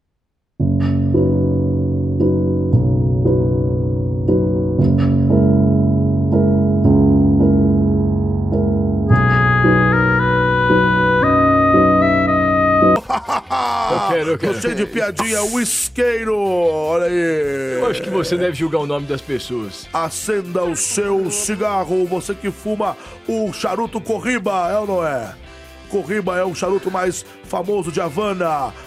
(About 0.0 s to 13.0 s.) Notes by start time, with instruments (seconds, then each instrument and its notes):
0.60 grand piano F#1
1.14 grand piano F#3 D#4 B4
2.20 grand piano F#3 D#4 B4
2.72 grand piano B1
3.25 grand piano F#3 D#4 B4
4.28 grand piano F#3 D#4 B4
4.78 grand piano F#1
5.29 grand piano G#3 E4 A#4
6.32 grand piano G#3 E4 A#4
6.84 grand piano C#2
7.39 grand piano G#3 E4 A#4
8.51 grand piano G#3 E4 A#4
9.08 grand piano B1, oboe G#4
9.64 grand piano F#3 D#4 B4
9.93 oboe A#4
10.19 oboe B4
10.69 grand piano F#3 D#4 B4
11.21 grand piano F#2, oboe D#5
11.74 grand piano F#3 D#4 B4
12.02 oboe E5
12.27 oboe D#5
12.82 grand piano F#3 D#4 B4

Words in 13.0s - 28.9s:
eu quero, eu quero. Gostei de piadinha, whiskeiro. Olha aí. Eu acho que você deve julgar o nome das pessoas. Acenda o seu cigarro, você que fuma o charuto Corriba, é ou não é? Corriba é o charuto mais famoso de Havana.